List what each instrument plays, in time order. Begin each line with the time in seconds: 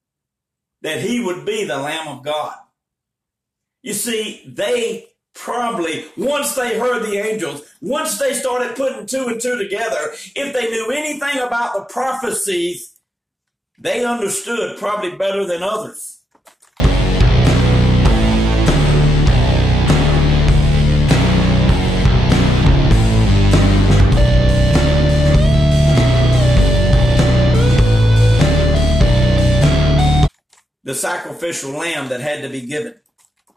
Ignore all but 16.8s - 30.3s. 16.84 picked electric bass F#1, distorted electric guitar F#2, kick, open hi-hat
17.20 picked electric bass B0, distorted electric guitar B1, kick
17.45 snare, open hi-hat
18.05 picked electric bass A1, distorted electric guitar A2, kick, open hi-hat
18.66 picked electric bass D1, distorted electric guitar D2, snare, open hi-hat
19.27 picked electric bass B0, distorted electric guitar B1, kick, open hi-hat
19.87 picked electric bass D1, distorted electric guitar D2, snare, open hi-hat
20.48 kick, open hi-hat
21.08 picked electric bass B0, distorted electric guitar B1, snare, open hi-hat
21.68 picked electric bass F#1, distorted electric guitar F#2, kick, open hi-hat
22.05 picked electric bass B0, distorted electric guitar B1, kick
22.30 snare, open hi-hat
22.65 picked electric bass C#1, distorted electric guitar C#2, kick
22.91 picked electric bass A1, distorted electric guitar A2, kick, open hi-hat
23.27 picked electric bass G1, distorted electric guitar G2
23.51 snare, open hi-hat
23.90 snare
24.00 floor tom
24.11 picked electric bass B0, distorted electric guitar B1, kick, open hi-hat
24.17 lead electric guitar D5
24.49 open hi-hat
24.72 picked electric bass D1, distorted electric guitar D2, snare, open hi-hat
25.09 open hi-hat
25.25 snare
25.35 lead electric guitar E5, kick, open hi-hat
25.71 open hi-hat
25.86 snare
25.94 picked electric bass B0, distorted electric guitar B1, snare, open hi-hat
26.33 lead electric guitar D5, open hi-hat
26.56 picked electric bass F#1, distorted electric guitar F#2, lead electric guitar D5, kick, open hi-hat
26.90 picked electric bass B0, distorted electric guitar B1, kick, open hi-hat
27.17 snare, open hi-hat
27.54 lead electric guitar B4, open hi-hat
27.69 snare
27.76 picked electric bass A1, distorted electric guitar A2, kick, open hi-hat
28.16 open hi-hat
28.38 picked electric bass D1, distorted electric guitar D2, lead electric guitar D5, snare, open hi-hat
28.75 lead electric guitar E5, open hi-hat
28.99 picked electric bass B0, distorted electric guitar B1, lead electric guitar D5, kick, open hi-hat
29.38 lead electric guitar D5, open hi-hat
29.60 picked electric bass D1, distorted electric guitar D2, lead electric guitar E5, snare, open hi-hat
29.99 lead electric guitar F#5, open hi-hat
30.23 kick, open hi-hat